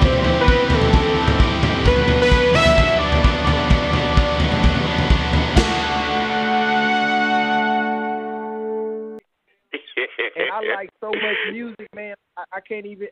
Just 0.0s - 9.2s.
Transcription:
<<
  \new Staff \with { instrumentName = "Analog synth lead" } { \time 4/4 \key d \mixolydian \tempo 4 = 130 c''8. b'8. a'2 r8 | b'8. b'8. e''4 d''4 d''8~ | d''2.~ d''8 r8 | fis''1~ |
fis''1 | }
  \new Staff \with { instrumentName = "Overdriven electric guitar" } { \time 4/4 \key d \mixolydian <e c' e' g'>8 <e c' e' g'>8 <e c' e' g'>8 <e c' e' g'>8 <e c' e' g'>8 <e c' e' g'>8 <e c' e' g'>8 <e c' e' g'>8 | <fis b d'>8 <fis b d'>8 <fis b d'>8 <fis b d'>8 <fis b d'>8 <fis b d'>8 <fis b d'>8 <fis b d'>8 | <fis b d'>8 <fis b d'>8 <fis b d'>8 <fis b d'>8 <fis b d'>8 <fis b d'>8 <fis b d'>8 <fis b d'>8 | <a d' fis'>1~ |
<a d' fis'>1 | }
  \new DrumStaff \with { instrumentName = "Drums" } \drummode { \time 4/4 <bd tomfh>16 tomfh16 tomfh8 bd8 tomfh16 tomfh16 <bd tomfh>8. <tomfh toml>16 bd8 <tomfh toml>8 | <bd tomfh>16 tomfh16 tomfh8 bd8 tomfh16 tomfh16 <bd tomfh>8. tomfh16 bd8 tomfh8 | <bd tomfh>8 tomfh8 bd8 tomfh16 tomfh16 <bd tomfh>16 tomfh8 tomfh16 bd8 tomfh8 | <cymc bd sn>4 r4 r4 r4 |
r4 r4 r4 r4 | }
>>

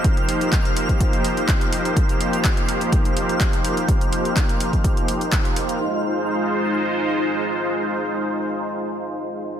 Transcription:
<<
  \new Staff \with { instrumentName = "Synth texture" } { \time 4/4 \key f \minor \tempo 4 = 125 f'''1~ | f'''1~ | f'''1 | r1 |
r1 | }
  \new Staff \with { instrumentName = "Supersaw synth" } { \time 4/4 \key f \minor <f bes ees' g' c''>1~ | <f bes ees' g' c''>1~ | <f bes ees' g' c''>1 | <aes ees' f' c''>1~ |
<aes ees' f' c''>1 | }
  \new DrumStaff \with { instrumentName = "Drums" } \drummode { \time 4/4 <hh bd>16 hh16 hho16 hh16 <hc hh bd>16 hh16 hho16 <hh bd>16 <hh bd>16 hh16 hho16 hh16 <hc hh bd>16 hh16 hho16 hh16 | <hh bd>16 hh16 hho16 hh16 <hc hh bd>16 hh16 hho16 hh16 <hh bd>16 hh16 hho16 hh16 <hc hh bd>16 hh16 hho16 hh16 | <hh bd>16 hh16 hho16 hh16 <hc hh bd>16 hh16 hho16 <hh bd>16 <hh bd>16 hh16 hho16 hh16 <hc hh bd>16 hh16 hho16 hh16 | r4 r4 r4 r4 |
r4 r4 r4 r4 | }
>>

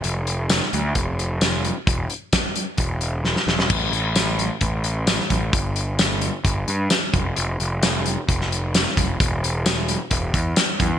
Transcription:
<<
  \new Staff \with { instrumentName = "Picked electric bass" } { \clef bass \time 4/4 \key f \lydian \tempo 4 = 131 f,,4. d,8 f,,2 | e,,8 r4. e,,4. e,,8 | a,,8 a,,4. a,,4. a,,8 | g,,2 g,,8 g,8 r8 f,,8 |
f,,8 f,,4. f,,4. f,,8 | e,,2 e,,8 e,8 r8 e,8 | }
  \new DrumStaff \with { instrumentName = "Drums" } \drummode { \time 4/4 hh8 hh8 <hh sn tamb>16 sn16 hh8 <hh bd>8 hh8 <hh sn tamb>8 hh8 | <hh bd>8 hh8 <hh bd sn tamb>8 hh8 <hh bd>8 hh8 sn16 sn16 sn16 sn16 | <cymc bd>8 hh8 <hh sn tamb>8 hh8 <hh bd>8 hh8 <hh sn tamb>16 sn16 <hh bd>8 | <hh bd>8 hh8 <hh sn tamb>8 hh8 <hh bd>8 hh8 <hh sn tamb>8 <hh bd>8 |
hh8 hh8 <hh sn tamb>8 hh8 <hh bd>16 sn16 hh8 <hh sn tamb>16 sn16 <hh bd>8 | <hh bd>8 hh8 <hh sn tamb>8 hh8 <hh bd>8 <hh bd>8 <hh sn tamb>8 <hh bd>8 | }
>>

